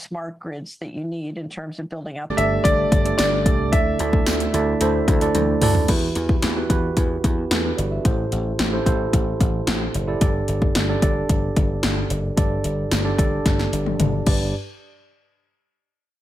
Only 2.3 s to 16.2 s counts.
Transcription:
Already playing: G2 A3 D4 G4 A4 D5
2.37 G1 A3 D4 G4 A4 D5 E5, closed hi-hat
2.64 G1 A3 D4 G4 A4 D5, kick, closed hi-hat
2.92 G1, kick, closed hi-hat
3.05 A3 D4 G4 A4 D5, closed hi-hat
3.18 G1 D5, snare, closed hi-hat, tambourine
3.45 C2 A3 D4 G4 A4 D5, kick, closed hi-hat
3.72 D2 D3 A3 D4 E4 A4 D5 E5, kick, closed hi-hat
3.99 D2 A3 D4 E4 A4 D5, closed hi-hat
4.13 kick
4.26 D2, snare, closed hi-hat, tambourine
4.40 closed hi-hat
4.53 D2 A3 D4 E4 A4 D5, closed hi-hat
4.81 D2 A3 D4 E4 A4 C5, closed hi-hat
5.08 D2, kick, closed hi-hat
5.21 A3 D4 E4 A4 D5, closed hi-hat
5.35 D2, closed hi-hat, high tom
5.62 D2 A3 D4 E4 A4 D5, mid tom, open hi-hat
5.75 floor tom
5.88 E2 E3 E4 F#4 G4 B4, kick, closed hi-hat, crash
6.15 E2, closed hi-hat
6.29 kick
6.42 E2, snare, closed hi-hat
6.56 E4 F#4 G4 B4
6.69 E2 E4 F#4 G4 B4, kick, closed hi-hat
6.97 E2, kick, closed hi-hat
7.24 E2, kick, closed hi-hat
7.38 B3 G4
7.51 E2 A4, snare, closed hi-hat
7.64 D4 B4
7.77 G1 F#4 D5, closed hi-hat
7.91 G4 E5
8.04 A1 A2 E4 G4 A4 C5, kick, closed hi-hat
8.32 A1, closed hi-hat
8.59 A1, snare, closed hi-hat
8.73 E4 G4 A4 C5
8.85 A1 E4 G4 A4 C5, kick, closed hi-hat
9.13 A1, kick, closed hi-hat
9.40 A1, kick, closed hi-hat
9.67 A1, snare, closed hi-hat
9.94 F#1, closed hi-hat
10.07 E4 G4 A4 D5
10.21 G1 G2 D4 G4 A4 D5, kick, closed hi-hat
10.48 G1, closed hi-hat
10.62 kick
10.75 G1, snare, closed hi-hat
10.88 D4 G4 A4 D5
11.02 G1 D4 G4 A4 D5, kick, closed hi-hat
11.29 G1, kick, closed hi-hat
11.56 G1, kick, closed hi-hat
11.83 G1, snare, closed hi-hat
12.10 F#1, closed hi-hat
12.37 G1 G2 D4 G4 A4 D5, kick, closed hi-hat
12.64 G1, closed hi-hat
12.91 G1, snare, closed hi-hat, tambourine
13.04 D4 G4 A4 D5
13.18 G1 D4 G4 A4 D5, kick, closed hi-hat
13.46 G1, kick, snare, closed hi-hat
13.59 snare
13.73 G1, closed hi-hat
13.86 high tom
13.99 G1, closed hi-hat, mid tom
14.26 G1 G2 D4 G4 B4 D5, kick, crash

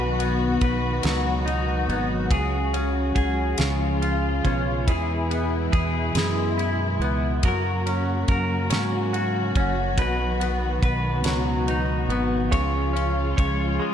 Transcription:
Already playing: B1 B2 D#3 F#3 B3 F#4 B4
0.19 B3, ride
0.61 B1 B4, kick, ride
1.03 C#2 F#3, snare, ride
1.46 D#4, ride
1.88 G#1 B3, ride
2.30 C#2 C#3 G#3 G#4, kick, ride
2.74 C#4, ride
3.15 C#2 G#4, kick, ride
3.58 C#2 C#3 F3 F4, snare, ride
4.02 F4, ride
4.44 B1 C#4, kick, ride
4.87 E2 B2 E3 E4 G#4, kick, ride
5.31 B3, ride
5.72 E2 G#4, kick, ride
6.15 F#2 G#3, snare, ride
6.58 E4, ride
6.99 C#2 B3, ride
7.42 F#2 C#3 F#3 A#3 F#4 A#4, kick, ride
7.86 C#4, ride
8.28 F#2 A#4, kick, ride
8.70 G#2 C#4, snare, ride
9.13 F#4, ride
9.55 F#1 C#4, kick, ride
9.96 B1 B2 D#3 B3 B4, kick, ride
10.40 B3, ride
10.82 B1 B4, kick, ride
11.23 C#2 F#3, snare, ride
11.68 D#4, ride
12.08 G#1 B3, ride
12.51 C#2 C#3 F3 G#3 F4 C#5, kick, ride
12.93 C#4, ride
13.37 C#2 C#5, kick, ride
13.80 G#3

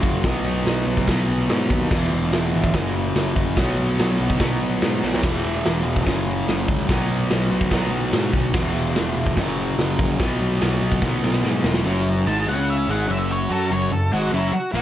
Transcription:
Already playing: F#2 C#3 F#3
0.03 F#1, kick
0.23 B1 B2 F#3, kick, snare, open hi-hat
0.28 B3
0.45 B1
0.65 B1, snare, open hi-hat, tambourine
0.86 B1
0.97 kick
1.07 B1 B2 F#3 B3, kick, snare, open hi-hat
1.28 B1
1.49 G#2, snare, open hi-hat, tambourine
1.70 D#2, kick
1.91 E1 E2 B2, kick, snare, crash
1.95 E3
2.12 E1
2.32 E1, snare, open hi-hat, tambourine
2.54 G#1
2.64 kick
2.74 F#1 F#2 C#3 F#3, kick, snare, open hi-hat
3.15 F#1, snare, open hi-hat, tambourine
3.36 F#1, kick
3.56 B1 B2 F#3 B3, kick, snare, open hi-hat
3.78 B1
3.98 B1, snare, open hi-hat, tambourine
4.20 B1
4.30 kick
4.39 B1 B2 F#3 B3, kick, snare, open hi-hat
4.62 B1
4.82 G#2, snare, open hi-hat, tambourine
5.03 B1, snare
5.14 snare
5.23 E1 E2 B2 E3, kick, snare, crash
5.44 E1
5.65 E1, snare, open hi-hat, tambourine
5.85 E1
5.96 kick
6.06 F#1 F#2 C#3 F#3, kick, snare, open hi-hat
6.47 F#1, snare, open hi-hat, tambourine
6.68 C#2, kick
6.88 B1 B2 F#3 B3, kick, snare, open hi-hat
7.11 B1
7.30 B1, snare, open hi-hat, tambourine
7.51 B1
7.61 kick
7.71 B1 B2 F#3 B3, kick, snare, open hi-hat
7.91 B1
8.12 G#2, snare, open hi-hat, tambourine
8.33 B1, kick
8.54 E1 E2 B2 E3, kick, snare, crash
8.75 E1
8.95 E1, snare, open hi-hat, tambourine
9.16 E1
9.26 kick
9.37 F#1 F#2 C#3, kick, snare, open hi-hat
9.41 F#3
9.78 F#1, snare, open hi-hat, tambourine
9.99 A#1, kick
10.20 B1 B2 F#3 B3, kick, snare, open hi-hat
10.41 B1
10.61 B1, snare, open hi-hat, tambourine
10.82 B1
10.92 kick
11.02 B1 B2 F#3, kick, snare
11.07 B3
11.23 B1, snare
11.33 snare
11.43 G#2, snare, tambourine
11.64 E1, snare
11.74 snare
11.85 F#1 F#2 F#3
12.26 G#1 G#2 G#3 A5
12.47 C#2 C#3 C#4 F#5
12.70 E5
12.88 G#1 G#2 G#3 F#5
13.07 F#1 F#2 F#3 E5
13.32 C#5
13.49 F#2 F#3 F#4 A4
13.70 F#1 F#2 F#3 C#5
13.91 F#1 F#2 A4
14.12 G#1 G#2 G#3 F#4
14.32 F#1 F#2 F#3 E4
14.53 F#4, muted distorted electric guitar stroke, muted picked electric bass stroke
14.72 A#1 A#2 A#3 F#4

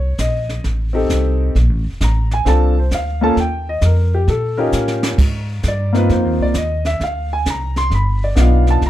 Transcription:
Already playing: C2 C#5
0.18 A#1 D#5, kick, snare, hi-hat pedal
0.49 snare
0.64 A1, brush sweep, kick, snare
0.93 C4 D#4 G4 A4
1.09 C2, kick, snare, hi-hat pedal
1.55 A#1, brush sweep, kick, snare
1.69 A1
1.84 F1
2.01 A1 A#5, kick, snare, hi-hat pedal
2.31 G#5, snare
2.45 C2 C4 D4 F4 A4 A5, brush sweep, kick, snare
2.79 C5
2.91 D2 F5, kick, snare, hi-hat pedal
3.21 A#3 C#4 F4 A4 A5
3.36 D#2 G5, brush sweep, kick, snare
3.69 D#5
3.81 F2 A#4, kick, snare, hi-hat pedal
4.14 G4
4.27 A#2 A4, brush sweep, kick, snare
4.58 C#4 D#4 F4 G4 A#4
4.72 A2, snare, hi-hat pedal
4.88 snare
5.03 snare
5.18 G#2, brush sweep, kick, snare, crash
5.63 G2, kick, snare, hi-hat pedal
5.68 D5
5.93 A#3 C4 D#4 F4, snare
5.97 B4
6.09 F2 C5, brush sweep, kick, snare
6.25 D#2
6.39 C2 D5
6.54 D#2 D#5, kick, snare, hi-hat pedal
6.85 E5, snare
7.00 D2 F5, brush sweep, kick, snare
7.33 G#5
7.46 C2, kick, snare, hi-hat pedal
7.50 A#5
7.76 C6, snare
7.90 G1 B5, brush sweep, kick, snare
8.24 D5
8.35 B1 B3 D4 D#4 F4, kick, snare, hi-hat pedal
8.40 F5
8.67 A5, snare
8.81 C2, brush sweep, kick, snare
8.86 A#5

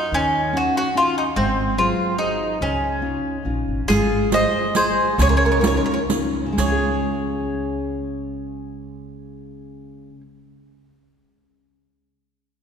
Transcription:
Already playing: D#4
0.12 D#2 D#3 C#4
0.53 C#4 D#4 F#4
0.77 F#4
0.95 C#4 D#4 F4 F#4
1.18 D#4
1.36 G#1 G#3 C4
1.77 F#3 F4 G#4 C5
2.18 D#4 F#4 G#4 C5
2.61 C#2 C#3 C#4
3.01 C#4 D#4 F4
3.45 A#1 C#4 D#4 F4
3.68 G#1
3.88 G#1 G#3 F4 G#4, riq
4.31 F4 G#4 C5 D#5, riq
4.75 F4 G#4 C5, riq
5.18 C#2 C#3 G#4 C#5, riq
5.29 A#4 C#5
5.37 A#4 C#5
5.45 A#4 C#5
5.52 A#4 C#5
5.60 C#4 D#4 F4 A#4 C#5
5.64 A#4 C#5, riq
5.75 A#4 C#5
5.84 A#4 C#5
5.92 A#4 C#5
6.09 C#4 D#4 F4, riq
6.46 C#3
6.52 G#3
6.58 C#2 C#4 G#4 C#5, riq
6.66 F4
6.72 G#4

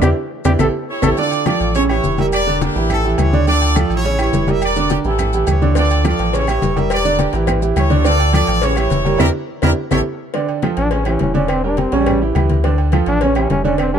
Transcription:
0.02 E2 D4 E4 G4, cowbell, high conga, high timbale, claves, maracas
0.45 E2 D4 E4 G4, cowbell, high conga, high timbale, claves, maracas
0.59 A1 E4 G4 A4, cowbell, high conga, high timbale, claves, maracas
0.90 E4 G4 C#5
1.02 A1 E4 G4 A4, cowbell, high conga, high timbale, claves, maracas
1.17 D3 D4 F4 A4 D5, high conga, low agogo, maracas
1.31 high conga, low agogo, maracas
1.46 F3 F4 A4 D5, high conga, low agogo, claves, maracas
1.60 A1, low agogo, maracas
1.75 C#3 C#4 E4 G4 C#5, high conga, low agogo, maracas
1.89 E3 E4 G4 C#5, high conga, low agogo, claves
2.04 E1, high conga, maracas
2.18 G3 G4 A#4 E5, high conga, low agogo, maracas
2.32 G4 A#4 D5, high conga, low agogo, claves, maracas
2.47 D3 D4 D5, high conga
2.61 A#3 D4 G4, high conga, low agogo, maracas
2.75 A1 E3 E4 G4, high conga, maracas
2.90 C#4 E4 A4, high conga, low conga, low agogo, claves, maracas
3.04 E3 E4 G4, high conga
3.18 D2 E4 G4 C#5, high conga, low timbale, low agogo, claves, maracas
3.33 D3 D4 D5, high conga, maracas
3.47 D3 D4 F4 A4 D5, low agogo, maracas
3.61 high conga, low agogo, maracas
3.76 F3 F4 A4 D5, high conga, low agogo, claves, maracas
3.90 A1 E4 G4 C#5, low agogo, maracas
4.04 C#3 C#4 C#5, high conga, low agogo, maracas
4.19 E3 E4 G4 C#5, high conga, low agogo, claves, maracas
4.33 E1, high conga, low timbale, maracas
4.47 G3 G4 A#4 E5, high conga, low agogo, maracas
4.62 G4 A#4 D5, high conga, low agogo, claves, maracas
4.76 D3 D4 D5, high conga, maracas
4.90 G4, high conga, low agogo, maracas
5.04 A1 E3 C#4 E4 G4 A4, high conga, maracas
5.19 high conga, low conga, low agogo, claves, maracas
5.33 E3 E4 G4, high conga, maracas
5.47 D2 E4 G4 C#5, high conga, low timbale, low agogo, claves, maracas
5.62 D3 D4 D5, high conga, maracas
5.75 D3 D4 F4 A4 D5, cowbell, low agogo, maracas
5.90 high conga, low agogo, maracas
6.05 F3 F4 A4 D5, cowbell, high conga, low agogo, claves, maracas
6.19 A1, cowbell, low agogo, maracas
6.33 C#3 C#4 E4 G4 C#5, cowbell, high conga, low agogo, maracas
6.47 E3 E4 G4 C#5, cowbell, high conga, low agogo, claves, maracas
6.62 E1, cowbell, high conga, low timbale, maracas
6.76 G3 G4 A#4 E5, high conga, low agogo, maracas
6.90 G4 A#4 D5, cowbell, high conga, low agogo, claves, maracas
7.05 D3 D4 D5, high conga, maracas
7.19 G4, cowbell, high conga, low agogo, maracas
7.33 A1 E3 E4 G4, cowbell, high conga, maracas
7.47 cowbell, high conga, low conga, low agogo, claves, maracas
7.62 E3 E4 G4, high conga, maracas
7.76 D2 E4 G4 C#5, cowbell, high conga, low timbale, low agogo, claves, maracas
7.90 D3 D4 D5, cowbell, high conga, maracas
8.05 D3 D4 F4 A4 D5, cowbell, high conga, low agogo, maracas
8.20 high conga, low agogo, maracas
8.33 F3 F4 A4 D5, cowbell, high conga, low agogo, claves, maracas
8.47 A1, cowbell, low agogo, maracas
8.62 C#3 C#4 E4 G4 C#5, cowbell, high conga, low agogo, maracas
8.76 E3 E4 G4 C#5, cowbell, high conga, low agogo, claves, maracas
8.90 E1, cowbell, high conga, maracas
9.05 G3 G4 A#4, high conga, low agogo, maracas
9.19 E2 D4 E4 G4 A#4, cowbell, high conga, high timbale, claves, maracas
9.62 E2 D4 E4 G4 A#4, cowbell, high conga, high timbale, claves, maracas
9.91 A1 E4 G4 A4 C#5, cowbell, high conga, high timbale, claves, maracas
10.34 D3 D4 D5, cowbell, high conga, low agogo
10.49 high conga, low agogo
10.62 F3 F4 A4, cowbell, high conga, low agogo, claves
10.77 A1 D4, cowbell, low agogo
10.91 C#3 C#4 C#5, cowbell, high conga, low agogo
11.05 E3 C#4 E4 G4, cowbell, high conga, low agogo, claves
11.19 E1 C#4, cowbell, high conga, low timbale
11.34 D3 C#4 D4 D5, high conga, low agogo
11.48 C4, cowbell, high conga, low agogo, claves
11.64 G3 D4 G4 A#4, high conga
11.77 C4, cowbell, high conga, low agogo
11.92 A1 C#3 G3 C#4 C#5, cowbell, high conga
12.06 cowbell, high conga, low conga, low agogo, claves
12.22 E3 E4 G4, high conga
12.35 D2 E3 E4 G4, cowbell, high conga, low timbale, low agogo, claves
12.50 cowbell, high conga
12.64 D3 D4 D5, cowbell, high conga, low agogo
12.78 high conga, low agogo
12.92 F3 F4 A4, cowbell, high conga, low agogo, claves
13.06 A1 D4, cowbell, low agogo
13.21 C#3 C#4 C#5, cowbell, high conga, low agogo
13.35 E3 C#4 E4 G4, cowbell, high conga, low agogo, claves
13.50 E1 C#4, cowbell, high conga, low timbale
13.64 D3 C#4 D4 D5, high conga, low agogo
13.78 C4, cowbell, high conga, low agogo, claves
13.93 G3 D4 G4 A#4, high conga

